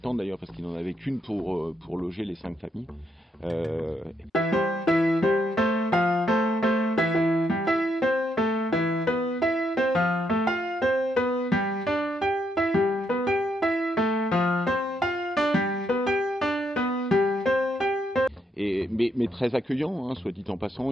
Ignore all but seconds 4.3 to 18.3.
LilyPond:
\new Staff \with { instrumentName = "Grand piano" } { \time 4/4 \key c \major \tempo 4 = 172 <e e' e''>8 <g g' c''>4 <e e' e''>4 <g g' c''>4 <a a' c''>8~ | <a a' c''>8 <f f' f''>4 <a a' c''>4 <a a' c''>4 <e e' e''>8 | <e e'>4 <g g'>8 <e' e''>4 <c' c''>4 <a a'>8~ | <a a'>8 <e e'>4 <b b'>4 <e' e''>4 <c' c''>8 |
<f f'>4 <a a'>8 <f' f''>4 <c' c''>4 <b b'>8~ | <b b'>8 <g g'>4 <d' d''>4 <g' g''>4 <e' e''>8 | <g g'>4 <b b'>8 <g' g''>4 <e' e''>4 <a a'>8~ | <a a'>8 <f f'>4 <c' c''>4 <f' f''>4 <d' d''>8 |
<g g'>4 <b b'>8 <g' g''>4 <d' d''>4 <b b'>8~ | <b b'>8 <g g'>4 <c' c''>4 <g' g''>4 <c' c''>8 | }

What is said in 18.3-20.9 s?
mais, très accueillants, hein, soit dit en passant.